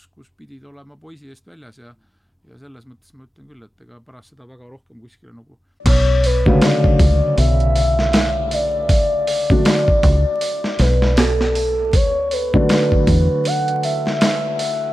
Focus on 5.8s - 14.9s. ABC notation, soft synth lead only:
X:1
M:4/4
L:1/8
Q:"Swing 16ths" 1/4=79
K:Bm
V:1 name="Soft synth lead"
c B d d e3 d- | d4- d B A2 | c B3 f e3 |]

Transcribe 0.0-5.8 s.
kus pidid olema poisi eest väljas ja ja selles mõttes ma ütlen küll, et ega pärast seda väga rohkem kuskile nagu